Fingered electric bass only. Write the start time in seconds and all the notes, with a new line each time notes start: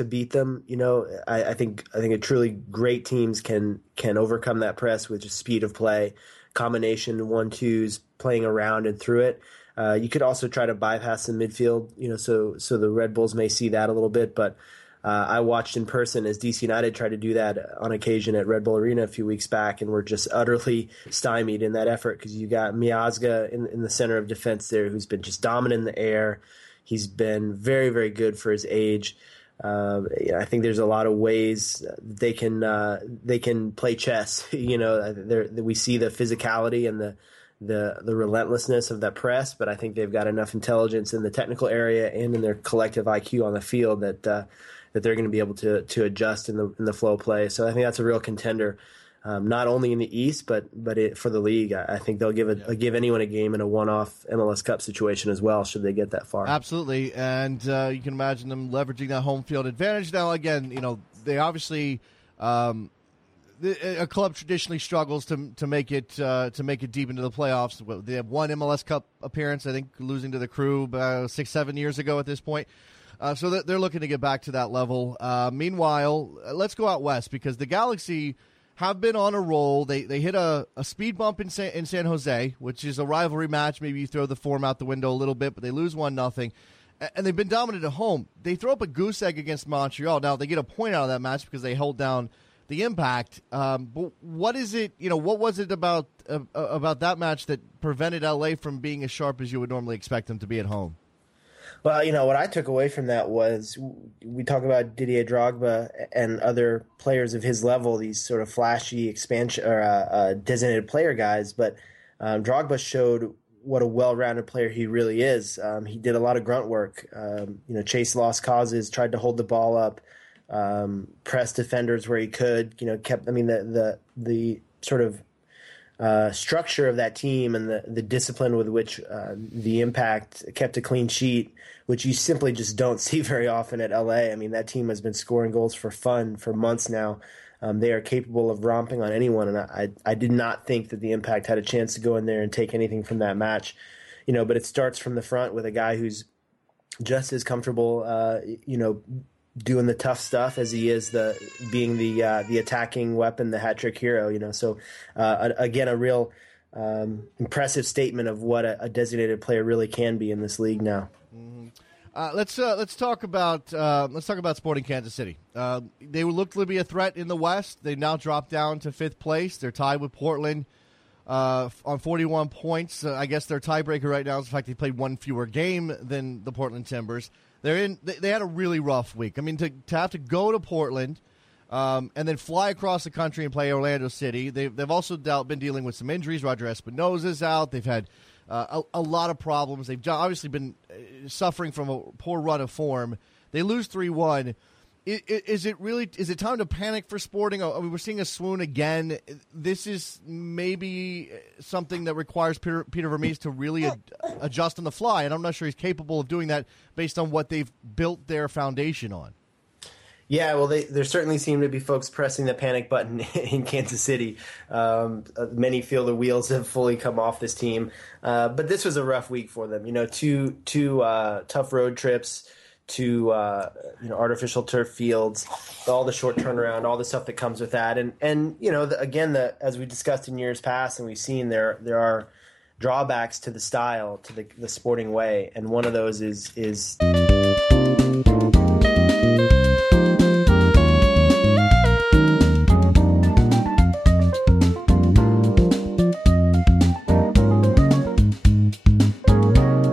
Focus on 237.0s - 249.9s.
237.02 F2
237.29 G2
237.57 muted fingered electric bass stroke
237.71 C3
237.99 C3
238.26 A2
238.54 F2
238.96 F2
239.23 A#2
239.50 C2
239.92 F3
240.19 F3
240.47 F2
240.75 D#2
241.16 D#2
241.44 G#2
241.71 A#1
242.00 muted fingered electric bass stroke
242.13 D#3
242.41 D#2
242.68 F2
242.95 F2
243.37 A#2
243.65 muted fingered electric bass stroke
243.78 F2
244.06 F2
244.48 F2
244.88 F2
245.16 A2
245.57 F3
245.86 muted fingered electric bass stroke
245.98 F3
246.26 F2
246.67 F2
247.09 F2
247.36 G#2
247.77 C#3
248.05 muted fingered electric bass stroke
248.18 G#2
248.45 G#2
248.86 G#2
249.27 G#2
249.55 C3